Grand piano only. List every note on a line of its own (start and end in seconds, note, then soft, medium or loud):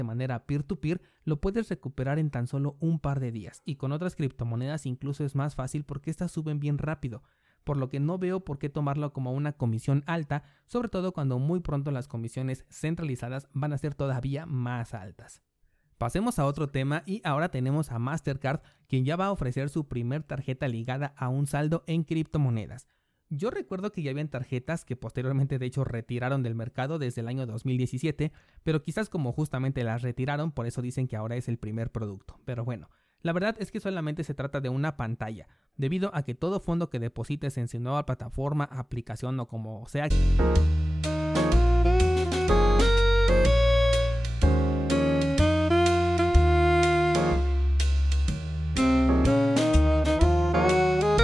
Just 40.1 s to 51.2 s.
40.39 40.54 F3 medium
40.39 40.54 A#3 medium
40.39 40.54 D#4 medium
40.39 40.54 G#4 medium
40.39 40.54 A#4 medium
41.36 41.50 F3 medium
41.36 41.50 A#3 medium
41.36 41.51 D#4 medium
41.36 41.51 G#4 medium
41.36 41.51 C#5 medium
42.49 42.77 F3 medium
42.49 42.77 A#3 medium
42.49 42.77 D#4 medium
42.49 42.77 G#4 medium
42.49 42.77 C#5 medium
43.28 43.43 F3 medium
43.28 43.43 A#3 medium
43.28 43.43 D#4 soft
43.28 43.43 G#4 soft
43.28 43.43 C#5 medium
44.42 44.89 D#3 medium
44.42 44.89 G#3 medium
44.42 44.89 C#4 medium
44.42 44.89 F#4 medium
44.42 44.89 C5 medium
44.91 45.19 F3 medium
44.91 45.19 A#3 medium
44.91 45.19 D#4 soft
44.91 45.19 G#4 medium
44.91 45.19 C#5 medium
47.15 47.30 F3 medium
47.15 47.30 A#3 medium
47.15 47.30 D#4 medium
47.15 47.30 G#4 medium
47.15 47.30 C#5 medium
49.08 49.23 F3 medium
49.08 49.23 A#3 medium
49.08 49.23 D#4 medium
49.08 49.23 G#4 medium
49.08 49.23 C#5 medium
50.53 50.68 F3 medium
50.53 50.68 A#3 medium
50.53 50.68 D#4 medium
50.53 50.68 G#4 medium
50.53 50.69 C#5 medium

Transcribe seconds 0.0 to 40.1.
manera peer-to-peer lo puedes recuperar en tan solo un par de días, y con otras criptomonedas incluso es más fácil porque estas suben bien rápido por lo que no veo por qué tomarlo como una comisión alta, sobre todo cuando muy pronto las comisiones centralizadas van a ser todavía más altas. Pasemos a otro tema y ahora tenemos a Mastercard, quien ya va a ofrecer su primer tarjeta ligada a un saldo en criptomonedas. Yo recuerdo que ya habían tarjetas que posteriormente de hecho retiraron del mercado desde el año 2017, pero quizás como justamente las retiraron, por eso dicen que ahora es el primer producto. Pero bueno, La verdad es que solamente se trata de una pantalla, debido a que todo fondo que deposites en su nueva plataforma, aplicación o como sea